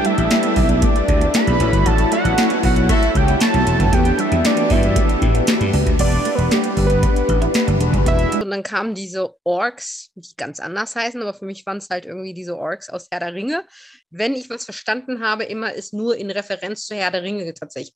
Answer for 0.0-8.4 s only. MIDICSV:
0, 0, Header, 1, 9, 480
1, 0, Start_track
1, 0, Tempo, 517241
1, 1722, Time_signature, 4, 2, 24, 8
1, 7805, End_track
2, 0, Start_track
2, 0, Title_t, "Analog synth lead"
2, 0, Program_c, 0, 81
2, 54, Note_on_c, 0, 76, 97
2, 776, Note_on_c, 0, 74, 88
2, 789, Note_off_c, 0, 76, 0
2, 1255, Note_on_c, 0, 83, 105
2, 1269, Note_off_c, 0, 74, 0
2, 1736, Note_on_c, 0, 81, 110
2, 1750, Note_off_c, 0, 83, 0
2, 1969, Note_off_c, 0, 81, 0
2, 1976, Note_on_c, 0, 78, 103
2, 2416, Note_off_c, 0, 78, 0
2, 2457, Note_on_c, 0, 78, 84
2, 2674, Note_off_c, 0, 78, 0
2, 2694, Note_on_c, 0, 76, 87
2, 2939, Note_on_c, 0, 79, 89
2, 2953, Note_off_c, 0, 76, 0
2, 3168, Note_off_c, 0, 79, 0
2, 3174, Note_on_c, 0, 81, 102
2, 3654, Note_on_c, 0, 79, 104
2, 3668, Note_off_c, 0, 81, 0
2, 3897, Note_on_c, 0, 76, 90
2, 3911, Note_off_c, 0, 79, 0
2, 4136, Note_on_c, 0, 74, 84
2, 4150, Note_off_c, 0, 76, 0
2, 4379, Note_on_c, 0, 76, 86
2, 4393, Note_off_c, 0, 74, 0
2, 5091, Note_off_c, 0, 76, 0
2, 5571, Note_on_c, 0, 74, 113
2, 5894, Note_on_c, 0, 71, 104
2, 5908, Note_off_c, 0, 74, 0
2, 6053, Note_on_c, 0, 67, 93
2, 6067, Note_off_c, 0, 71, 0
2, 6366, Note_off_c, 0, 67, 0
2, 6372, Note_on_c, 0, 71, 87
2, 7050, Note_off_c, 0, 71, 0
2, 7495, Note_on_c, 0, 76, 122
2, 7805, Note_off_c, 0, 76, 0
2, 7805, End_track
3, 0, Start_track
3, 0, Title_t, "Analog polysynth"
3, 0, Program_c, 1, 90
3, 0, Note_on_c, 1, 64, 67
3, 0, Note_on_c, 1, 67, 70
3, 0, Note_on_c, 1, 71, 63
3, 0, Note_on_c, 1, 74, 79
3, 1441, Note_off_c, 1, 64, 0
3, 1444, Note_off_c, 1, 67, 0
3, 1446, Note_off_c, 1, 71, 0
3, 1449, Note_off_c, 1, 74, 0
3, 1477, Note_on_c, 1, 64, 74
3, 1481, Note_on_c, 1, 66, 67
3, 1486, Note_on_c, 1, 69, 68
3, 1491, Note_on_c, 1, 73, 84
3, 3602, Note_off_c, 1, 64, 0
3, 3605, Note_off_c, 1, 66, 0
3, 3607, Note_off_c, 1, 69, 0
3, 3610, Note_off_c, 1, 73, 0
3, 3638, Note_on_c, 1, 62, 76
3, 3641, Note_on_c, 1, 66, 60
3, 3646, Note_on_c, 1, 67, 68
3, 3652, Note_on_c, 1, 71, 77
3, 5523, Note_off_c, 1, 62, 0
3, 5525, Note_off_c, 1, 66, 0
3, 5527, Note_off_c, 1, 67, 0
3, 5530, Note_off_c, 1, 71, 0
3, 5555, Note_on_c, 1, 62, 72
3, 5560, Note_on_c, 1, 78, 69
3, 5565, Note_on_c, 1, 67, 63
3, 5570, Note_on_c, 1, 71, 83
3, 7205, Note_off_c, 1, 62, 0
3, 7208, Note_off_c, 1, 78, 0
3, 7210, Note_off_c, 1, 67, 0
3, 7213, Note_off_c, 1, 71, 0
3, 7235, Note_on_c, 1, 62, 87
3, 7239, Note_on_c, 1, 66, 76
3, 7244, Note_on_c, 1, 68, 69
3, 7250, Note_on_c, 1, 71, 93
3, 7805, Note_off_c, 1, 62, 0
3, 7805, Note_off_c, 1, 66, 0
3, 7805, Note_off_c, 1, 68, 0
3, 7805, Note_off_c, 1, 71, 0
3, 7805, End_track
4, 0, Start_track
4, 0, Title_t, "Horn section"
4, 0, Program_c, 2, 61
4, 1964, Note_on_c, 2, 57, 90
4, 1964, Note_on_c, 2, 64, 91
4, 1964, Note_on_c, 2, 66, 83
4, 1964, Note_on_c, 2, 69, 97
4, 2059, Note_off_c, 2, 64, 0
4, 2059, Note_off_c, 2, 66, 0
4, 2060, Note_off_c, 2, 57, 0
4, 2060, Note_off_c, 2, 69, 0
4, 2084, Note_on_c, 2, 59, 76
4, 2084, Note_on_c, 2, 71, 83
4, 2085, Note_on_c, 2, 64, 80
4, 2085, Note_on_c, 2, 67, 74
4, 2179, Note_off_c, 2, 59, 0
4, 2179, Note_off_c, 2, 71, 0
4, 2180, Note_off_c, 2, 64, 0
4, 2180, Note_off_c, 2, 67, 0
4, 2203, Note_on_c, 2, 66, 101
4, 2204, Note_on_c, 2, 61, 107
4, 2204, Note_on_c, 2, 69, 98
4, 2204, Note_on_c, 2, 73, 116
4, 2395, Note_off_c, 2, 61, 0
4, 2395, Note_off_c, 2, 66, 0
4, 2395, Note_off_c, 2, 69, 0
4, 2395, Note_off_c, 2, 73, 0
4, 2684, Note_on_c, 2, 64, 102
4, 2684, Note_on_c, 2, 66, 113
4, 2685, Note_on_c, 2, 57, 113
4, 2685, Note_on_c, 2, 69, 123
4, 2875, Note_off_c, 2, 64, 0
4, 2876, Note_off_c, 2, 57, 0
4, 2876, Note_off_c, 2, 66, 0
4, 2876, Note_off_c, 2, 69, 0
4, 7805, End_track
5, 0, Start_track
5, 0, Title_t, "Clean electric guitar"
5, 0, Program_c, 3, 27
5, 45, Note_on_c, 3, 55, 76
5, 119, Note_off_c, 3, 55, 0
5, 405, Note_on_c, 3, 59, 77
5, 480, Note_off_c, 3, 59, 0
5, 525, Note_on_c, 3, 59, 75
5, 599, Note_off_c, 3, 59, 0
5, 765, Note_on_c, 3, 57, 101
5, 839, Note_off_c, 3, 57, 0
5, 1126, Note_on_c, 3, 59, 77
5, 1200, Note_off_c, 3, 59, 0
5, 1487, Note_on_c, 3, 61, 82
5, 1561, Note_off_c, 3, 61, 0
5, 1725, Note_on_c, 3, 66, 80
5, 1800, Note_off_c, 3, 66, 0
5, 1966, Note_on_c, 3, 57, 80
5, 2040, Note_off_c, 3, 57, 0
5, 2326, Note_on_c, 3, 59, 77
5, 2400, Note_off_c, 3, 59, 0
5, 2446, Note_on_c, 3, 59, 85
5, 2520, Note_off_c, 3, 59, 0
5, 2685, Note_on_c, 3, 57, 109
5, 2760, Note_off_c, 3, 57, 0
5, 3045, Note_on_c, 3, 59, 84
5, 3119, Note_off_c, 3, 59, 0
5, 3285, Note_on_c, 3, 57, 83
5, 3360, Note_off_c, 3, 57, 0
5, 3525, Note_on_c, 3, 59, 83
5, 3600, Note_off_c, 3, 59, 0
5, 3641, Note_on_c, 3, 57, 89
5, 3717, Note_off_c, 3, 57, 0
5, 3880, Note_on_c, 3, 55, 75
5, 3956, Note_off_c, 3, 55, 0
5, 4242, Note_on_c, 3, 59, 67
5, 4318, Note_off_c, 3, 59, 0
5, 4364, Note_on_c, 3, 59, 78
5, 4439, Note_off_c, 3, 59, 0
5, 4603, Note_on_c, 3, 57, 97
5, 4678, Note_off_c, 3, 57, 0
5, 4964, Note_on_c, 3, 59, 78
5, 5039, Note_off_c, 3, 59, 0
5, 5324, Note_on_c, 3, 62, 77
5, 5399, Note_off_c, 3, 62, 0
5, 5564, Note_on_c, 3, 59, 86
5, 5639, Note_off_c, 3, 59, 0
5, 5803, Note_on_c, 3, 57, 77
5, 5879, Note_off_c, 3, 57, 0
5, 6043, Note_on_c, 3, 59, 83
5, 6118, Note_off_c, 3, 59, 0
5, 6405, Note_on_c, 3, 59, 72
5, 6479, Note_off_c, 3, 59, 0
5, 6523, Note_on_c, 3, 62, 78
5, 6599, Note_off_c, 3, 62, 0
5, 6883, Note_on_c, 3, 64, 69
5, 6958, Note_off_c, 3, 64, 0
5, 7121, Note_on_c, 3, 62, 77
5, 7197, Note_off_c, 3, 62, 0
5, 7362, Note_on_c, 3, 62, 80
5, 7438, Note_off_c, 3, 62, 0
5, 7483, Note_on_c, 3, 59, 79
5, 7558, Note_off_c, 3, 59, 0
5, 7724, Note_on_c, 3, 56, 79
5, 7799, Note_off_c, 3, 56, 0
5, 7805, End_track
6, 0, Start_track
6, 0, Title_t, "String section"
6, 0, Program_c, 4, 48
6, 0, Note_on_c, 4, 55, 88
6, 0, Note_on_c, 4, 57, 72
6, 0, Note_on_c, 4, 62, 90
6, 1445, Note_off_c, 4, 62, 0
6, 1446, Note_off_c, 4, 55, 0
6, 1482, Note_on_c, 4, 64, 78
6, 1483, Note_on_c, 4, 54, 68
6, 3604, Note_off_c, 4, 57, 0
6, 3621, Note_off_c, 4, 54, 0
6, 3621, Note_off_c, 4, 64, 0
6, 3641, Note_on_c, 4, 59, 76
6, 3642, Note_on_c, 4, 52, 79
6, 3643, Note_on_c, 4, 55, 89
6, 3643, Note_on_c, 4, 62, 73
6, 5543, Note_off_c, 4, 52, 0
6, 5543, Note_off_c, 4, 55, 0
6, 5543, Note_off_c, 4, 59, 0
6, 5543, Note_off_c, 4, 62, 0
6, 7805, End_track
7, 0, Start_track
7, 0, Title_t, "Slap bass"
7, 0, Program_c, 5, 36
7, 167, Note_on_c, 5, 33, 107
7, 247, Note_off_c, 5, 33, 0
7, 524, Note_on_c, 5, 35, 97
7, 769, Note_off_c, 5, 35, 0
7, 1004, Note_on_c, 5, 38, 106
7, 1167, Note_off_c, 5, 38, 0
7, 1366, Note_on_c, 5, 35, 87
7, 1447, Note_off_c, 5, 35, 0
7, 1486, Note_on_c, 5, 33, 104
7, 1567, Note_off_c, 5, 33, 0
7, 1604, Note_on_c, 5, 31, 85
7, 1685, Note_off_c, 5, 31, 0
7, 1724, Note_on_c, 5, 33, 93
7, 1887, Note_off_c, 5, 33, 0
7, 2085, Note_on_c, 5, 33, 92
7, 2166, Note_off_c, 5, 33, 0
7, 2446, Note_on_c, 5, 35, 99
7, 2690, Note_off_c, 5, 35, 0
7, 2925, Note_on_c, 5, 37, 97
7, 3088, Note_off_c, 5, 37, 0
7, 3286, Note_on_c, 5, 35, 88
7, 3367, Note_off_c, 5, 35, 0
7, 3406, Note_on_c, 5, 28, 96
7, 3486, Note_off_c, 5, 28, 0
7, 3523, Note_on_c, 5, 30, 91
7, 3605, Note_off_c, 5, 30, 0
7, 3644, Note_on_c, 5, 40, 105
7, 3807, Note_off_c, 5, 40, 0
7, 4007, Note_on_c, 5, 40, 97
7, 4087, Note_off_c, 5, 40, 0
7, 4364, Note_on_c, 5, 43, 107
7, 4609, Note_off_c, 5, 43, 0
7, 4844, Note_on_c, 5, 45, 88
7, 5007, Note_off_c, 5, 45, 0
7, 5203, Note_on_c, 5, 43, 97
7, 5285, Note_off_c, 5, 43, 0
7, 5322, Note_on_c, 5, 37, 92
7, 5404, Note_off_c, 5, 37, 0
7, 5441, Note_on_c, 5, 38, 92
7, 5524, Note_off_c, 5, 38, 0
7, 5562, Note_on_c, 5, 28, 89
7, 5726, Note_off_c, 5, 28, 0
7, 5922, Note_on_c, 5, 28, 99
7, 6004, Note_off_c, 5, 28, 0
7, 6284, Note_on_c, 5, 31, 97
7, 6529, Note_off_c, 5, 31, 0
7, 6764, Note_on_c, 5, 33, 87
7, 6927, Note_off_c, 5, 33, 0
7, 7123, Note_on_c, 5, 31, 91
7, 7205, Note_off_c, 5, 31, 0
7, 7241, Note_on_c, 5, 28, 93
7, 7324, Note_off_c, 5, 28, 0
7, 7362, Note_on_c, 5, 30, 78
7, 7444, Note_off_c, 5, 30, 0
7, 7482, Note_on_c, 5, 28, 93
7, 7646, Note_off_c, 5, 28, 0
7, 7805, End_track
8, 0, Start_track
8, 0, Title_t, "Muted clean electric guitar strokes"
8, 287, Note_on_c, 9, 29, 40
8, 379, Note_off_c, 9, 29, 0
8, 885, Note_on_c, 9, 29, 55
8, 977, Note_off_c, 9, 29, 0
8, 1845, Note_on_c, 9, 29, 49
8, 1938, Note_off_c, 9, 29, 0
8, 2205, Note_on_c, 9, 29, 42
8, 2298, Note_off_c, 9, 29, 0
8, 2805, Note_on_c, 9, 29, 53
8, 2897, Note_off_c, 9, 29, 0
8, 3406, Note_on_c, 9, 29, 42
8, 3499, Note_off_c, 9, 29, 0
8, 3763, Note_on_c, 9, 29, 45
8, 3855, Note_off_c, 9, 29, 0
8, 4124, Note_on_c, 9, 29, 44
8, 4217, Note_off_c, 9, 29, 0
8, 4723, Note_on_c, 9, 29, 52
8, 4816, Note_off_c, 9, 29, 0
8, 5924, Note_on_c, 9, 29, 43
8, 6017, Note_off_c, 9, 29, 0
8, 6285, Note_on_c, 9, 29, 42
8, 6378, Note_off_c, 9, 29, 0
8, 6761, Note_on_c, 9, 29, 47
8, 6854, Note_off_c, 9, 29, 0
8, 7244, Note_on_c, 9, 29, 40
8, 7336, Note_off_c, 9, 29, 0
8, 7805, End_track
9, 0, Start_track
9, 0, Title_t, "Drums"
9, 43, Note_on_c, 9, 42, 74
9, 136, Note_off_c, 9, 42, 0
9, 166, Note_on_c, 9, 42, 48
9, 259, Note_off_c, 9, 42, 0
9, 284, Note_on_c, 9, 42, 97
9, 288, Note_on_c, 9, 38, 106
9, 377, Note_off_c, 9, 42, 0
9, 381, Note_off_c, 9, 38, 0
9, 398, Note_on_c, 9, 42, 64
9, 491, Note_off_c, 9, 42, 0
9, 521, Note_on_c, 9, 46, 73
9, 524, Note_on_c, 9, 36, 89
9, 614, Note_off_c, 9, 46, 0
9, 617, Note_off_c, 9, 36, 0
9, 641, Note_on_c, 9, 42, 50
9, 733, Note_off_c, 9, 42, 0
9, 762, Note_on_c, 9, 42, 107
9, 764, Note_on_c, 9, 36, 113
9, 855, Note_off_c, 9, 42, 0
9, 857, Note_off_c, 9, 36, 0
9, 888, Note_on_c, 9, 42, 51
9, 981, Note_off_c, 9, 42, 0
9, 1004, Note_on_c, 9, 36, 95
9, 1006, Note_on_c, 9, 42, 65
9, 1097, Note_off_c, 9, 36, 0
9, 1099, Note_off_c, 9, 42, 0
9, 1127, Note_on_c, 9, 42, 51
9, 1220, Note_off_c, 9, 42, 0
9, 1243, Note_on_c, 9, 42, 102
9, 1250, Note_on_c, 9, 38, 125
9, 1335, Note_off_c, 9, 42, 0
9, 1343, Note_off_c, 9, 38, 0
9, 1368, Note_on_c, 9, 42, 52
9, 1460, Note_off_c, 9, 42, 0
9, 1486, Note_on_c, 9, 42, 82
9, 1579, Note_off_c, 9, 42, 0
9, 1603, Note_on_c, 9, 36, 92
9, 1608, Note_on_c, 9, 42, 58
9, 1696, Note_off_c, 9, 36, 0
9, 1700, Note_off_c, 9, 42, 0
9, 1724, Note_on_c, 9, 36, 100
9, 1726, Note_on_c, 9, 42, 92
9, 1817, Note_off_c, 9, 36, 0
9, 1818, Note_off_c, 9, 42, 0
9, 1840, Note_on_c, 9, 42, 57
9, 1933, Note_off_c, 9, 42, 0
9, 1965, Note_on_c, 9, 42, 71
9, 2058, Note_off_c, 9, 42, 0
9, 2089, Note_on_c, 9, 42, 54
9, 2182, Note_off_c, 9, 42, 0
9, 2207, Note_on_c, 9, 42, 100
9, 2210, Note_on_c, 9, 38, 112
9, 2300, Note_off_c, 9, 42, 0
9, 2303, Note_off_c, 9, 38, 0
9, 2321, Note_on_c, 9, 42, 61
9, 2414, Note_off_c, 9, 42, 0
9, 2444, Note_on_c, 9, 46, 77
9, 2445, Note_on_c, 9, 36, 89
9, 2537, Note_off_c, 9, 46, 0
9, 2538, Note_off_c, 9, 36, 0
9, 2564, Note_on_c, 9, 42, 59
9, 2657, Note_off_c, 9, 42, 0
9, 2685, Note_on_c, 9, 36, 116
9, 2685, Note_on_c, 9, 42, 101
9, 2777, Note_off_c, 9, 42, 0
9, 2778, Note_off_c, 9, 36, 0
9, 2808, Note_on_c, 9, 42, 52
9, 2901, Note_off_c, 9, 42, 0
9, 2925, Note_on_c, 9, 36, 91
9, 2927, Note_on_c, 9, 42, 72
9, 3017, Note_off_c, 9, 36, 0
9, 3019, Note_off_c, 9, 42, 0
9, 3045, Note_on_c, 9, 42, 53
9, 3138, Note_off_c, 9, 42, 0
9, 3160, Note_on_c, 9, 42, 107
9, 3168, Note_on_c, 9, 38, 125
9, 3253, Note_off_c, 9, 42, 0
9, 3261, Note_off_c, 9, 38, 0
9, 3286, Note_on_c, 9, 42, 52
9, 3378, Note_off_c, 9, 42, 0
9, 3404, Note_on_c, 9, 42, 70
9, 3497, Note_off_c, 9, 42, 0
9, 3523, Note_on_c, 9, 36, 86
9, 3526, Note_on_c, 9, 42, 57
9, 3615, Note_off_c, 9, 36, 0
9, 3618, Note_off_c, 9, 42, 0
9, 3644, Note_on_c, 9, 36, 99
9, 3646, Note_on_c, 9, 42, 91
9, 3737, Note_off_c, 9, 36, 0
9, 3738, Note_off_c, 9, 42, 0
9, 3760, Note_on_c, 9, 42, 52
9, 3853, Note_off_c, 9, 42, 0
9, 3885, Note_on_c, 9, 42, 70
9, 3978, Note_off_c, 9, 42, 0
9, 4007, Note_on_c, 9, 42, 53
9, 4100, Note_off_c, 9, 42, 0
9, 4127, Note_on_c, 9, 42, 97
9, 4130, Note_on_c, 9, 38, 111
9, 4219, Note_off_c, 9, 42, 0
9, 4223, Note_off_c, 9, 38, 0
9, 4240, Note_on_c, 9, 42, 60
9, 4333, Note_off_c, 9, 42, 0
9, 4362, Note_on_c, 9, 46, 69
9, 4364, Note_on_c, 9, 36, 89
9, 4455, Note_off_c, 9, 46, 0
9, 4457, Note_off_c, 9, 36, 0
9, 4482, Note_on_c, 9, 42, 57
9, 4575, Note_off_c, 9, 42, 0
9, 4604, Note_on_c, 9, 36, 115
9, 4604, Note_on_c, 9, 42, 112
9, 4697, Note_off_c, 9, 36, 0
9, 4697, Note_off_c, 9, 42, 0
9, 4727, Note_on_c, 9, 42, 49
9, 4820, Note_off_c, 9, 42, 0
9, 4843, Note_on_c, 9, 36, 96
9, 4844, Note_on_c, 9, 42, 66
9, 4936, Note_off_c, 9, 36, 0
9, 4937, Note_off_c, 9, 42, 0
9, 4963, Note_on_c, 9, 42, 52
9, 5055, Note_off_c, 9, 42, 0
9, 5078, Note_on_c, 9, 42, 104
9, 5086, Note_on_c, 9, 38, 127
9, 5171, Note_off_c, 9, 42, 0
9, 5178, Note_off_c, 9, 38, 0
9, 5204, Note_on_c, 9, 42, 51
9, 5297, Note_off_c, 9, 42, 0
9, 5322, Note_on_c, 9, 46, 74
9, 5415, Note_off_c, 9, 46, 0
9, 5441, Note_on_c, 9, 36, 86
9, 5444, Note_on_c, 9, 42, 60
9, 5534, Note_off_c, 9, 36, 0
9, 5537, Note_off_c, 9, 42, 0
9, 5561, Note_on_c, 9, 42, 84
9, 5561, Note_on_c, 9, 49, 92
9, 5562, Note_on_c, 9, 36, 95
9, 5653, Note_off_c, 9, 49, 0
9, 5654, Note_off_c, 9, 42, 0
9, 5655, Note_off_c, 9, 36, 0
9, 5677, Note_on_c, 9, 42, 53
9, 5770, Note_off_c, 9, 42, 0
9, 5802, Note_on_c, 9, 42, 71
9, 5895, Note_off_c, 9, 42, 0
9, 5926, Note_on_c, 9, 42, 50
9, 6019, Note_off_c, 9, 42, 0
9, 6045, Note_on_c, 9, 42, 90
9, 6048, Note_on_c, 9, 38, 98
9, 6137, Note_off_c, 9, 42, 0
9, 6141, Note_off_c, 9, 38, 0
9, 6159, Note_on_c, 9, 42, 61
9, 6252, Note_off_c, 9, 42, 0
9, 6282, Note_on_c, 9, 46, 73
9, 6283, Note_on_c, 9, 36, 87
9, 6375, Note_off_c, 9, 46, 0
9, 6376, Note_off_c, 9, 36, 0
9, 6401, Note_on_c, 9, 42, 56
9, 6494, Note_off_c, 9, 42, 0
9, 6523, Note_on_c, 9, 42, 92
9, 6524, Note_on_c, 9, 36, 103
9, 6616, Note_off_c, 9, 36, 0
9, 6616, Note_off_c, 9, 42, 0
9, 6648, Note_on_c, 9, 42, 49
9, 6741, Note_off_c, 9, 42, 0
9, 6763, Note_on_c, 9, 36, 78
9, 6764, Note_on_c, 9, 42, 70
9, 6856, Note_off_c, 9, 36, 0
9, 6857, Note_off_c, 9, 42, 0
9, 6884, Note_on_c, 9, 42, 47
9, 6977, Note_off_c, 9, 42, 0
9, 6999, Note_on_c, 9, 42, 97
9, 7007, Note_on_c, 9, 38, 126
9, 7092, Note_off_c, 9, 42, 0
9, 7100, Note_off_c, 9, 38, 0
9, 7126, Note_on_c, 9, 42, 48
9, 7219, Note_off_c, 9, 42, 0
9, 7243, Note_on_c, 9, 42, 74
9, 7336, Note_off_c, 9, 42, 0
9, 7361, Note_on_c, 9, 36, 92
9, 7365, Note_on_c, 9, 42, 48
9, 7454, Note_off_c, 9, 36, 0
9, 7458, Note_off_c, 9, 42, 0
9, 7482, Note_on_c, 9, 36, 94
9, 7483, Note_on_c, 9, 42, 80
9, 7575, Note_off_c, 9, 36, 0
9, 7576, Note_off_c, 9, 42, 0
9, 7598, Note_on_c, 9, 42, 52
9, 7691, Note_off_c, 9, 42, 0
9, 7722, Note_on_c, 9, 42, 68
9, 7805, Note_off_c, 9, 42, 0
9, 7805, End_track
0, 0, End_of_file